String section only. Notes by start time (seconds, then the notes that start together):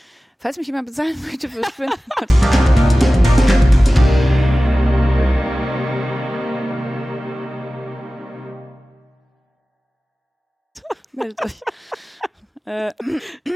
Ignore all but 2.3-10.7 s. Already playing: C3 G3 A#3 F4
3.97 C3 D#3 G3 A#3